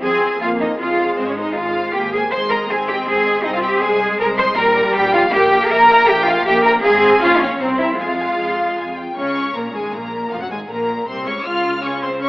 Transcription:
0.02 F2 C4 G#4 G#5
0.21 C5
0.40 F2 A#3 F4 G#4 F5
0.60 D#4 C5 D#5
0.79 F2 G#3 F4 G#4 F5
0.99 C5
1.17 G#1 C4 G#4 C5
1.27 C#4 C#5
1.37 D#4 C5 D#5
1.55 G#1 F4 G#4 F5
1.76 C5
1.93 G#1 A#3 G4 G#4 G5
2.13 G#4 C5 G#5
2.32 G#1 G#3 C5 C6
2.51 A#4 D#5 A#5
2.70 G#1 C4 G#4 C5 G#5
2.88 G4 D#5 G5
3.06 G#1 G#4 C5 G#5
3.26 D#5
3.44 C2 C4 D#4 C5 D#5
3.53 F4 F5
3.62 G4 D#5 G5
3.81 C2 G#3 G#4 C5 G#5
4.01 D#5
4.19 C2 A#4 C5 A#5
4.37 C5 D#5 C6
4.56 A#1 G3 A#4 G5 A#5
4.77 G5
4.94 A#1 G4 G5
5.13 F4 F5 G5
5.32 A#1 A#3 G4 G5
5.52 G5
5.70 A#1 A#4 E5 A#5
5.89 E5
6.08 A#1 G4 E5 G5
6.26 F4 E5 F5
6.46 A#1 A#3 G4 E5 G5
6.64 A#4 E5 A#5
6.84 G#1 C4 G#4 F5 G#5
7.03 F5
7.22 A#1 C#4 F4 F5 G5
7.42 C#4 C#5 G5
7.60 C2 C4 C5 A#5
7.80 E4 E5 A#5
7.99 F2 G#3 F4 F5 G#5
8.20 G#5
8.39 F2 C6
8.78 F2 G#5
8.98 G5
9.17 C#2 C#3 C#4 C#5 C#6
9.56 A#1 A#2 A#3 A#4 A#5
9.74 G#1 G#2 G#3 G#4 G#5
9.94 A#1 A#2 A#3 A#4 A#5
10.32 F1 F2 F3 F4 F5
10.41 F#2 F#3 F#4 F#5
10.51 G#1 G#2 G#3 G#4 G#5
10.70 A#1 A#2 A#3 A#4 A#5
11.08 C2 C3 C4 C5 C6
11.27 C#2 C#3 C#4 C#5 C#6
11.45 C#2 C#3 F4 F5 F6
11.84 C#4 C#5 C#6
12.03 C4 C5 C6
12.22 C#4 C#5 C#6

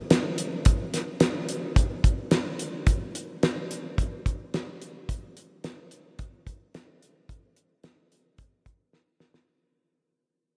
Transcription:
0.10 snare, closed hi-hat
0.38 closed hi-hat
0.65 kick, closed hi-hat
0.94 snare, closed hi-hat
1.20 snare, closed hi-hat
1.49 closed hi-hat
1.76 kick, closed hi-hat
2.04 kick, closed hi-hat
2.31 snare, closed hi-hat
2.59 closed hi-hat
2.87 kick, closed hi-hat
3.15 closed hi-hat
3.43 snare, closed hi-hat
3.71 closed hi-hat
3.98 kick, closed hi-hat
4.26 kick, closed hi-hat
4.54 snare, closed hi-hat
4.82 closed hi-hat
5.09 kick, closed hi-hat
5.37 closed hi-hat
5.64 snare, closed hi-hat
5.91 closed hi-hat
6.19 kick, closed hi-hat
6.47 kick, closed hi-hat
6.75 snare, closed hi-hat
7.03 closed hi-hat
7.29 kick, closed hi-hat
7.57 closed hi-hat
7.84 snare, closed hi-hat
8.12 closed hi-hat
8.38 kick, closed hi-hat
8.66 kick, closed hi-hat
8.93 snare
9.20 snare
9.34 snare

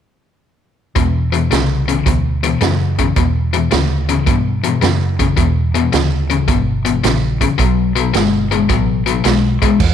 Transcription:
0.96 E2 B2, kick, closed hi-hat
1.32 E2 B2, closed hi-hat
1.51 C2 E2 C#3, snare, closed hi-hat
1.88 E2 C#3, closed hi-hat
2.06 D2 E2 B2, kick, closed hi-hat
2.43 E2 B2, closed hi-hat
2.61 E2 F#2 C#3, snare, closed hi-hat
2.98 E2 C#3, kick, closed hi-hat
3.16 E2 B2, kick, closed hi-hat
3.53 E2 B2, closed hi-hat
3.71 D2 E2 C#3, snare, closed hi-hat
4.09 E2 C#3, closed hi-hat
4.26 E2 G2 B2, kick, closed hi-hat
4.64 E2 B2, closed hi-hat
4.81 E2 F#2 C#3, snare, closed hi-hat
5.19 E2 C#3, kick, closed hi-hat
5.37 E2 B2, kick, closed hi-hat
5.74 E2 B2, closed hi-hat
5.92 D2 E2 C#3, snare, closed hi-hat
6.30 E2 C#3, closed hi-hat
6.48 G1 E2 B2, kick, closed hi-hat
6.85 E2 B2, closed hi-hat
7.04 A#1 E2 C#3, snare, closed hi-hat
7.41 E2 C#3, kick, closed hi-hat
7.58 B1 B2 F#3, kick, closed hi-hat
7.96 B2 F#3, closed hi-hat
8.14 G1 B2 G#3, snare, closed hi-hat
8.51 B2 G#3, closed hi-hat
8.69 A1 B2 F#3, kick, closed hi-hat
9.06 B2 F#3, closed hi-hat
9.24 B1 B2 G#3, snare, closed hi-hat
9.62 B2 G#3, muted fingered electric bass stroke, kick, closed hi-hat
9.80 E2, kick, crash

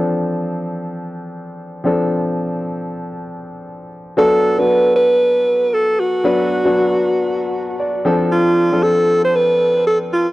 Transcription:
Already playing: F3 C4 D4 A4
1.84 F3 C4 D4 A4
4.17 F#3 B3 D4 A4
4.58 F#3 B3 D4 F#4 B4
4.96 B4
5.74 A4
6.00 F#4
6.24 F#3 B3 D4 B4
6.65 F#3 B3 D4 F#4
7.80 D5
8.05 F3 C4 D4 A4
8.32 F4
8.72 F3 C4 D4 A4
8.83 A4
9.25 C5
9.35 B4
9.87 A4
10.13 F4

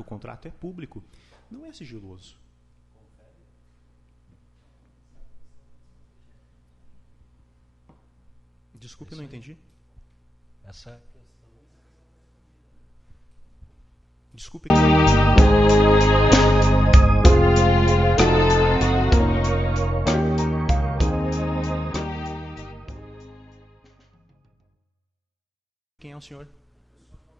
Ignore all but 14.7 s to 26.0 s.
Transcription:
Already playing: D#2 D#3 G3 A#3 D#4 G4 A#4 D#5 G5 D#6
14.75 closed hi-hat
15.06 G1, closed hi-hat
15.36 G#1 G#2 G#3 C4 D#4 C5 G#5 D#6, kick, closed hi-hat
15.40 C4 D#4 G#4
15.69 closed hi-hat
16.01 closed hi-hat
16.31 G1, snare, closed hi-hat
16.62 closed hi-hat
16.93 G1, kick, closed hi-hat
17.24 F1 G#3 C4 F4 G#4 C5 F5 C6, kick, closed hi-hat
17.28 G#3 C4
17.56 closed hi-hat
17.88 closed hi-hat
18.17 F1 F3 A3 D#4 F#4 A4 F#5 D#6, cross-stick, closed hi-hat
18.21 C4 D#4 A4
18.50 closed hi-hat
18.81 F#1 F#4, closed hi-hat
19.11 F1 A#3 C4 F4 A#4 C#5 C#6, kick, closed hi-hat
19.15 A#3 C#4 D#4
19.44 closed hi-hat
19.76 closed hi-hat
20.06 D#2 D#3 A#3 C#4 D#4 F4 D#5 G5, cross-stick, closed hi-hat
20.14 G4
20.38 A#5, closed hi-hat
20.69 C#2 F5, kick, closed hi-hat
20.99 D#2 D#3 G#3 C4 D#4 G#4 C5 D#5 G#5 D#6, kick, closed hi-hat
21.03 G#3
21.32 closed hi-hat
21.64 closed hi-hat
21.93 D#2 D#3 G3 A#3 D#4 G4 A#4 G5 D#6, cross-stick, closed hi-hat
21.97 A#3
22.26 closed hi-hat
22.56 G1 G4, closed hi-hat
22.87 G#1 G#2 G#3 C4 D#4 G4 G#4 C5 G#5, kick, closed hi-hat
22.97 G#4
23.20 closed hi-hat
23.52 closed hi-hat
23.82 G1, snare
23.99 snare
24.13 high tom
24.29 mid tom
24.45 G1, mid tom
24.60 floor tom

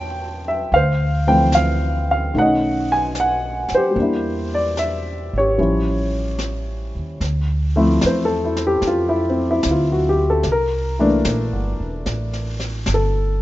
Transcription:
Already playing: E2 G3 A#3 C#4 E4 C#5 E5 G5 A5
0.48 E5
0.71 D2 F5, brush sweep
0.76 C5
1.27 E3 F3 A3 C4 G5
1.52 F5, snare, hi-hat pedal
2.11 F5
2.34 B1 D#3 A3 C#4, brush sweep
2.38 D#4 D#5 F#5
2.92 G#5
3.15 snare, hi-hat pedal
3.20 F#5
3.68 muted upright bass stroke, snare
3.75 G4 C5
3.91 G3 A#3
3.96 E2 D4, brush sweep
4.02 E4
4.54 D5
4.77 E5, snare, hi-hat pedal
5.33 G#1
5.38 G4 C#5
5.57 A1 F3 G3 C#4 E4, brush sweep
6.39 snare, hi-hat pedal
6.95 D#2
7.20 D2, brush sweep, snare
7.76 F3 A3 C4 E4
8.01 E2, snare, hi-hat pedal
8.06 C5
8.25 A4
8.45 E4
8.57 snare
8.67 G4
8.82 F2, brush sweep, snare
8.87 F4
9.09 E4
9.30 C4
9.51 E4
9.63 D2, snare, hi-hat pedal
9.71 F4
9.92 F#4
10.09 G4
10.30 A4
10.43 C2, brush sweep, snare
10.52 A#4
10.99 E3 A3 A#3 D4
11.25 A#1, snare, hi-hat pedal
11.52 G1
11.80 E1
12.06 A1, brush sweep, snare
12.33 snare
12.60 snare
12.86 G1, snare, hi-hat pedal
12.94 A4

